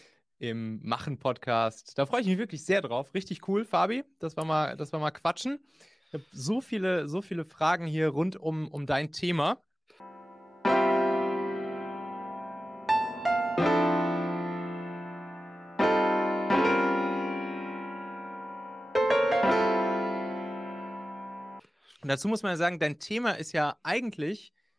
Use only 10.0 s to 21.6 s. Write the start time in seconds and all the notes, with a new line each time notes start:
Already playing: G3 C4 E4 F4 A4
10.65 G3 C4
10.69 F4 E5
10.73 G4
12.89 A5
13.25 F5
13.58 F3 C4
13.62 D4 E4 A4
15.79 G3 C4 D#4 F4
15.83 A4
16.50 G3 C4
16.54 C#4 F4 A4
16.65 A#4
18.95 A4 C5
19.10 A#4 C#5
19.31 C#5 F5
19.43 G3 C4
19.47 E4 F4
19.51 A4